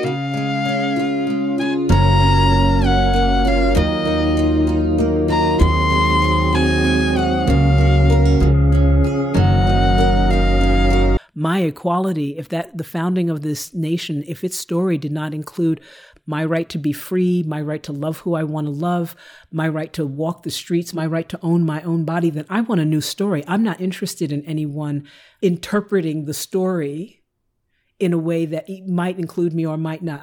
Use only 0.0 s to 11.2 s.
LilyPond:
<<
  \new Staff \with { instrumentName = "Violin" } { \time 6/8 \key fis \major \tempo 4. = 64 eis''2~ eis''8 gis''8 | ais''4. fis''4 eis''8 | dis''4. r4 ais''8 | bis''4. gis''4 fis''8 |
eis''4. r4. | fis''4. eis''4. | }
  \new Staff \with { instrumentName = "Steel-string acoustic guitar" } { \time 6/8 \key fis \major cis8 gis8 cis'8 eis'8 gis8 eis'8 | fis8 cis'4 cis'8 ais8 eis'8 | dis8 dis'8 eis'8 dis'8 ais8 eis'8 | dis8 bis8 gis'8 bis8 gis8 gis'8 |
cis8 fis'8 ais'8 cis8 cis'8 gis'8 | fis8 dis'8 ais'8 dis'8 cis'8 ais'8 | }
  \new Staff \with { instrumentName = "Steel-string acoustic guitar" } { \time 6/8 \key fis \major r2. | <eis cis'>8 eis8 ais8 cis'8 ais8 cis'8 | <fis eis'>8 ais8 dis'8 eis'8 dis'8 eis'8 | <dis fis'>8 gis8 bis8 fis'8 bis8 fis'8 |
<ais fis'>8 ais8 b16 cis'16 eis8 cis'8 eis'8 | <dis fis'>8 ais8 cis'8 fis'8 cis'8 fis'8 | }
  \new Staff \with { instrumentName = "Tonewheel organ" } { \time 6/8 \key fis \major << { r2. | ais'2. | fis2. | gis'2. |
ais'4. <gis' eis''>4. | <ais' dis''>2. | } \\ { r2. | <ais cis'>2. | <dis dis'>2. | bis2. |
<cis cis'>2. | <fis cis'>2. | } >> }
  \new Staff \with { instrumentName = "Upright bass" } { \clef bass \time 6/8 \key fis \major r2. | fis,,2. | dis,2. | dis,2. |
cis,4. cis,4 r8 | fis,,2. | }
>>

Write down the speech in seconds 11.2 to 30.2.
my equality, if that the founding of this nation, if its story did not include my right to be free, my right to love who I want to love, my right to walk the streets, my right to own my own body, then I want a new story. I'm not interested in anyone interpreting the story in a way that might include me or might not.